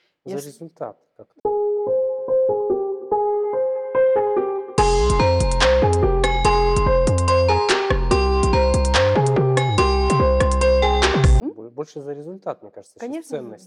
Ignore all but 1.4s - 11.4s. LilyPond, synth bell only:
\new Staff \with { instrumentName = "Synth bell" } { \time 4/4 \key f \minor \tempo 4 = 144 r1 | r1 | c'''4 bes''4 r4. aes''8 | c'''2 c'''8 bes''8 r4 |
c'''4 bes''4 r4. aes''8 | c'''2 c'''8 g''4. | }